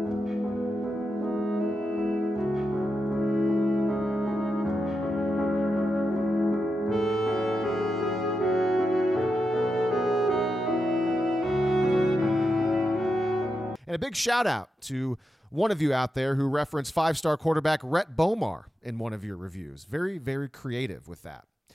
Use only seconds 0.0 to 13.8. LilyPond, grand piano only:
\new Staff \with { instrumentName = "Grand piano" } { \time 3/4 \key cis \minor \tempo 4 = 79 gis,8 <gis b e'>8 <gis b e'>8 <gis b e'>8 <gis b e'>8 <gis b e'>8 | cis,8 <gis cis' e'>8 <gis cis' e'>8 <gis cis' e'>8 <gis cis' e'>8 <gis cis' e'>8 | e,8 <gis cis' e'>8 <gis cis' e'>8 <gis cis' e'>8 <gis cis' e'>8 <gis cis' e'>8 | a,8 <fis cis' e'>8 <fis cis' e'>8 <fis cis' e'>8 <fis cis' e'>8 <fis cis' e'>8 |
b,8 <fis b dis'>8 <fis b dis'>8 <fis b dis'>8 <fis b dis'>8 <fis b dis'>8 | cis,8 <e b cis'>8 a,8 <fis cis'>8 a,8 <fis b dis'>8 | }